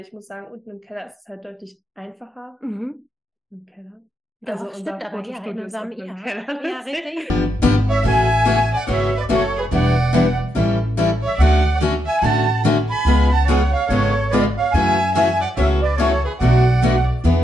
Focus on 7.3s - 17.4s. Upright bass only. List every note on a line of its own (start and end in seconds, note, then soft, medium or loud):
7.30 7.61 G1 medium
7.63 8.03 G#1 loud
8.04 8.71 A1 medium
8.88 9.24 G#1 medium
9.30 9.65 F#1 medium
9.72 10.39 E1 medium
10.55 11.22 A1 medium
11.38 12.06 D2 medium
12.22 12.89 A1 medium
13.05 13.73 C#2 medium
13.89 14.56 G#1 medium
14.74 15.41 F#2 medium
15.57 16.24 C#2 medium
16.40 17.07 B1 medium
17.24 17.43 E2 medium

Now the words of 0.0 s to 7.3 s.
ich muss sagen, unten im Keller ist es halt deutlich einfacher. Mhm. Im Keller? Doch, Also unser stimmt, aber ja, in unserem, ja, Keller. ja, richtig.